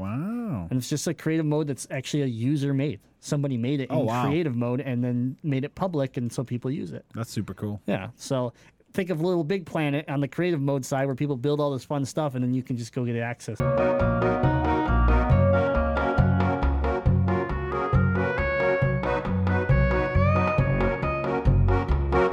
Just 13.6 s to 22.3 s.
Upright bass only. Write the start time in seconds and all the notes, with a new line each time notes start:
Already playing: D#2
14.00 A#1
14.43 D#2
14.88 A#1
15.31 F#2
15.75 C#2
16.18 F#2
16.62 C#2
17.06 F#2
17.49 C#2
17.94 F#2
18.38 C#2
18.82 B1
19.26 F#2
19.70 B1
20.15 F#2
20.58 F#1
21.02 C#2
21.45 F#1
21.88 C#2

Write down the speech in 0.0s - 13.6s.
Wow. And it's just a creative mode that's actually a user made. Somebody made it Oh, in wow. creative mode and then made it public, and so people use it. That's super cool. Yeah. So think of Little Big Planet on the creative mode side where people build all this fun stuff and then you can just go get access.